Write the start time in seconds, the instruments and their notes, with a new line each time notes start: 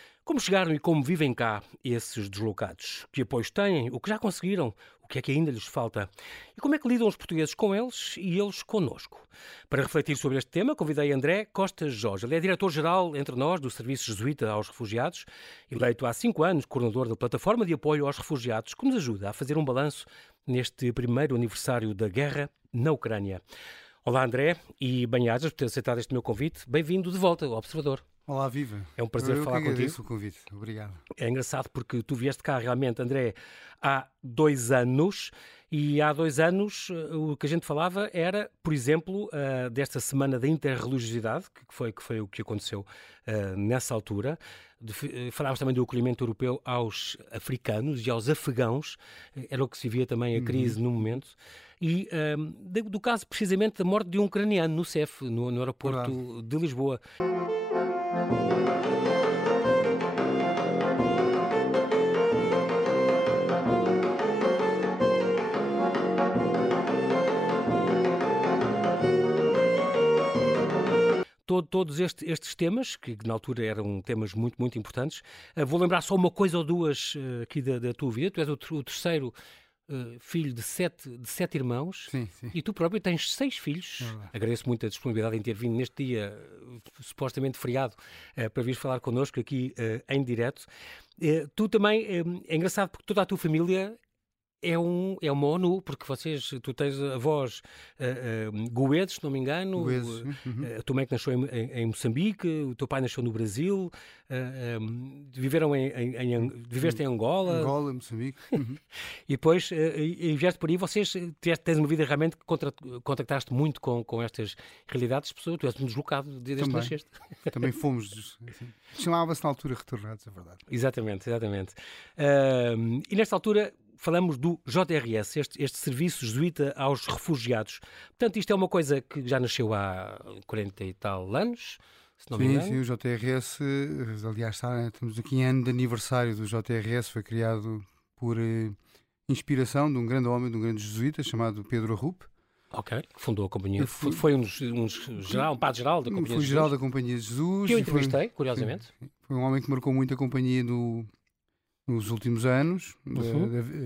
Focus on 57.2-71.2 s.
Already playing: alto saxophone F#4
57.32 accordion F3 A3 C4 F4, alto saxophone F4
57.48 alto saxophone A4
57.71 accordion F3 A3 C4 F4, alto saxophone F#4
57.89 alto saxophone F4
58.11 accordion F3 A3 C4 F4
58.29 tuba F1, alto saxophone F4, violin F5, davul low
58.49 accordion F3 A3 C4 F4, alto saxophone F#4, violin F#5, davul high
58.59 davul high
58.64 accordion F3 A3 C4 F4, alto saxophone F4, violin F5, davul high
58.82 tuba C2, alto saxophone A4, violin A5, davul high
59.05 accordion F3 A3 C4 F4, alto saxophone C5, violin C6, davul high
59.15 davul high
59.23 tuba F1, alto saxophone A4, violin A5, davul high
59.46 accordion F3 A3 C4 F4, alto saxophone A#4, violin A#5, davul high
59.63 tuba F1, alto saxophone C5, violin C6, davul low
59.82 accordion F3 A3 C4 F4, alto saxophone A#4, violin A#5, davul high
59.93 davul high
60.00 accordion F3 A3 C4 F4, alto saxophone A4, violin A5, davul high
60.16 tuba C2, alto saxophone F4, violin F5, davul high
60.40 accordion F3 A3 C4 F4, davul high
60.49 davul high
60.57 tuba F1, davul high
60.80 accordion F3 A3 C4 F4, davul high
60.98 tuba F1, alto saxophone F4, violin F5, davul low
61.17 accordion F3 A3 C4 F4, alto saxophone F#4, violin F#5, davul high
61.26 davul high
61.33 accordion F3 A3 C4 F4, alto saxophone F4, violin F5, davul high
61.51 tuba C2, alto saxophone A4, violin A5, davul high
61.73 accordion F3 A3 C4 F4, alto saxophone C5, violin C6, davul high
61.83 davul high
61.90 tuba F1, alto saxophone A4, violin A5, davul high
62.14 accordion F3 A3 C4 F4, alto saxophone A#4, violin A#5, davul high
62.31 tuba F1, alto saxophone A4, violin A5, davul low
62.42 davul high
62.51 accordion F3 A3 C4 F4, alto saxophone C5, violin C6, davul high
62.61 davul high
62.68 accordion F3 A3 C4 F4, alto saxophone A#4, violin A#5, davul high
62.78 davul high
62.84 tuba C2, alto saxophone C5, violin C6, davul high
62.97 davul high
63.08 accordion F3 A3 C4 F4, davul high
63.18 davul high
63.25 tuba F1, davul high, davul low
63.38 davul high
63.48 accordion F3 A3 C4 F4, davul high
63.58 davul high
63.65 tuba F#1, alto saxophone F4, violin F5, davul low
63.85 accordion F#3 A#3 C#4 F#4, alto saxophone F#4, violin F#5, davul high
63.94 davul high
64.02 accordion F#3 A#3 C#4 F#4, alto saxophone F4, violin F5, davul high
64.19 tuba C#2, alto saxophone A4, violin A5, davul high
64.41 accordion F#3 A#3 C#4 F#4, alto saxophone C5, violin C6, davul high
64.51 davul high
64.59 tuba F#1, alto saxophone A4, violin A5, davul high
64.83 accordion F#3 A#3 C#4 F#4, davul high
65.00 tuba F#1, alto saxophone C5, violin C6, davul low
65.20 accordion F#3 A#3 C#4 F#4, alto saxophone A#4, violin A#5, davul high
65.29 davul high
65.36 accordion F#3 A#3 C#4 F#4, alto saxophone A4, violin A5, davul high
65.53 tuba C#2, alto saxophone F4, violin F5, davul high
65.76 accordion F#3 A#3 C#4 F#4
65.86 davul high
65.94 tuba F#1, davul high
66.17 accordion F#3 A#3 C#4 F#4, davul high
66.34 tuba F1, alto saxophone F4, violin F5, davul low
66.54 accordion F3 A3 C4 F4, alto saxophone F#4, violin F#5, davul high
66.63 davul high
66.70 accordion F3 A3 C4 F4, alto saxophone F4, violin F5, davul high
66.87 tuba C2, alto saxophone A4, violin A5, davul high
67.10 accordion F3 A3 C4 F4, alto saxophone C5, violin C6, davul high
67.19 davul high
67.28 tuba F1, alto saxophone A4, violin A5, davul high
67.49 accordion F3 A3 C4 F4, alto saxophone F4, violin F5, davul high
67.66 tuba F1, alto saxophone F4, violin F5, davul low
67.78 davul high
67.87 accordion F3 A3 C4 F4, alto saxophone F#4, violin F#5, davul high
67.96 davul high
68.04 accordion F3 A3 C4 F4, alto saxophone F4, violin F5, davul high
68.13 davul high
68.21 tuba C2, alto saxophone A4, violin A5, davul high
68.33 davul high
68.43 accordion F3 A3 C4 F4, alto saxophone F#4, violin F#5, davul high
68.60 tuba C#2, violin F5, davul high, davul low
68.65 alto saxophone F4
68.73 davul high
68.83 accordion F3 A3 C4 F4, davul high
68.99 tuba D#2, alto saxophone F#4, violin F#5, davul low
69.20 accordion F#3 A#3 D#4 F#4, alto saxophone F#4, violin F#5
69.30 davul high
69.36 accordion F#3 A#3 D#4 F#4, alto saxophone A#4, violin A#5, davul high
69.53 tuba A#1, alto saxophone C5, violin C6, davul high
69.76 accordion F#3 A#3 D#4 F#4, alto saxophone C#5, violin C#6, davul high
69.94 tuba D#2, alto saxophone A#4, violin A#5, davul high
70.16 accordion F#3 A#3 D#4 F#4, alto saxophone C#5, violin C#6, davul high
70.34 tuba D#2, alto saxophone C5, violin C6, davul low
70.54 accordion F#3 A#3 D#4 F#4, alto saxophone A#4, violin A#5, davul high
70.63 davul high
70.70 accordion F#3 A#3 D#4 F#4, alto saxophone A4, violin A5, davul high
70.87 tuba A#1, alto saxophone A#4, violin A#5, davul high
71.10 accordion F#3 A#3 D#4 F#4, alto saxophone F#4, violin F#5, davul high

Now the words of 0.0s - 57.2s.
Como chegaram e como vivem cá esses deslocados? Que apoios têm? O que já conseguiram? O que é que ainda lhes falta? E como é que lidam os portugueses com eles e eles connosco? Para refletir sobre este tema, convidei André Costa Jorge. Ele é diretor-geral entre nós do Serviço Jesuíta aos Refugiados, eleito há cinco anos coordenador da Plataforma de Apoio aos Refugiados, que nos ajuda a fazer um balanço neste primeiro aniversário da guerra na Ucrânia. Olá, André, e bem-ajas por ter aceitado este meu convite. Bem-vindo de volta ao Observador. Olá, viva. É um prazer Eu falar que contigo. o convite. Obrigado. É engraçado porque tu vieste cá realmente, André, há dois anos e há dois anos eh, o que a gente falava era, por exemplo, eh, desta semana da interreligiosidade, que foi, que foi o que aconteceu eh, nessa altura. De, falávamos também do acolhimento europeu aos africanos e aos afegãos, era o que se via também a crise no momento. E eh, do caso precisamente da morte de um ucraniano no CEF, no, no aeroporto de Lisboa.